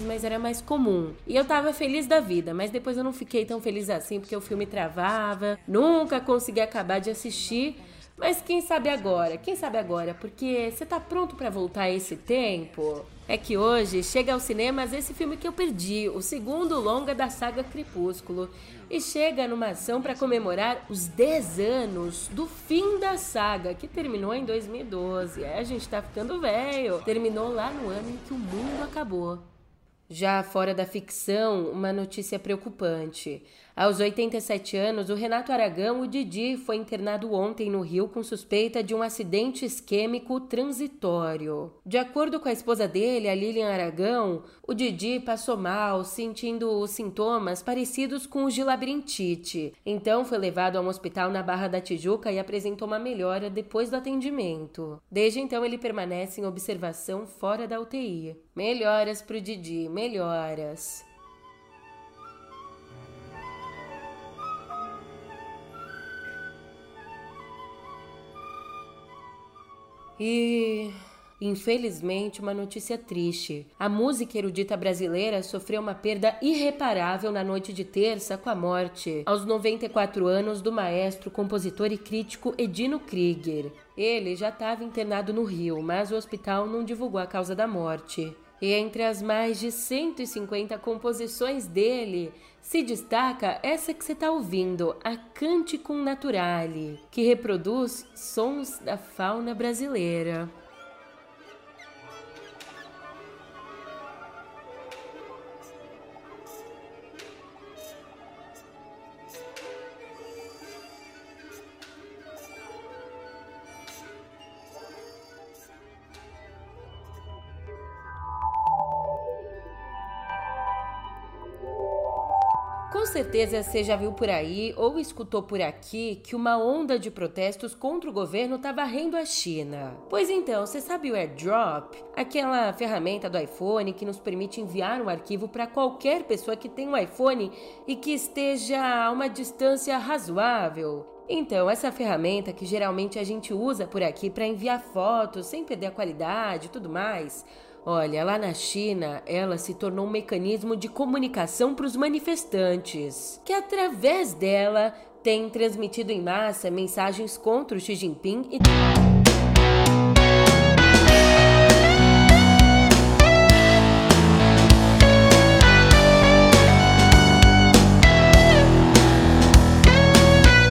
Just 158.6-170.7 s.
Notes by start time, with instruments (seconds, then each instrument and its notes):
158.64 picked electric bass B1, overdriven electric guitar B2 F#3 B3, kick, ride
158.95 picked electric bass F#1, overdriven electric guitar B2 F#3, ride
159.26 picked electric bass B1, overdriven electric guitar B2 F#3, snare, ride
159.55 picked electric bass B1, overdriven electric guitar B2 F#3 B3, kick, ride
159.86 overdriven electric guitar B2 F#3, picked electric bass B2, ride
160.16 picked electric bass B1, overdriven electric guitar B2 F#3 B3, lead electric guitar C#5, kick, ride
160.46 picked electric bass D#2, overdriven electric guitar B2 F#3, snare, ride
160.77 picked electric bass E1, overdriven electric guitar E2 B2 E3, lead electric guitar B4, high tom
160.94 snare
161.07 picked electric bass B1, overdriven electric guitar B2 F#3 B3, lead electric guitar D#5, kick, crash
161.38 picked electric bass B1, lead electric guitar D#5
161.69 picked electric bass B1, snare, open hi-hat
161.84 lead electric guitar F#5
161.97 picked electric bass B1, overdriven electric guitar B2 F#3 B3
162.29 picked electric bass F#2, lead electric guitar F#5, kick, open hi-hat
162.59 picked electric bass B1, kick
162.90 picked electric bass B1, snare, open hi-hat
163.20 picked electric bass B1, lead electric guitar E5, kick
163.49 picked electric bass A1, overdriven electric guitar A2 E3 A3, kick, open hi-hat
164.10 picked electric bass E2, snare, open hi-hat
164.39 picked electric bass A1, overdriven electric guitar A2 E3 A3
164.57 snare
164.69 picked electric bass A1, kick, open hi-hat
165.00 picked electric bass A1, lead electric guitar C#5, kick
165.30 picked electric bass A1, snare, open hi-hat
165.60 picked electric bass G1, overdriven electric guitar G2 D3 G3, lead electric guitar B4, kick
165.91 picked electric bass G1, lead electric guitar D5, kick, open hi-hat
166.21 picked electric bass G1, lead electric guitar D5
166.50 picked electric bass G1, overdriven electric guitar G2 D3 G3, snare, open hi-hat
166.55 lead electric guitar C#5
166.68 lead electric guitar F#5
166.83 picked electric bass G1
166.98 snare
167.12 picked electric bass D2, lead electric guitar F#5, kick, open hi-hat
167.42 picked electric bass G1, kick
167.73 picked electric bass G1, snare, open hi-hat
168.02 picked electric bass E1, overdriven electric guitar E2 B2 E3, lead electric guitar E5, kick
168.33 picked electric bass E1, kick, open hi-hat
168.92 picked electric bass B1, overdriven electric guitar E2 B2 E3, snare, open hi-hat
169.24 picked electric bass E1
169.41 snare
169.54 picked electric bass E1, kick, open hi-hat
169.84 picked electric bass E1, lead electric guitar C#5, kick
170.14 picked electric bass E1, snare, open hi-hat
170.44 picked electric bass A#1, lead electric guitar B4, kick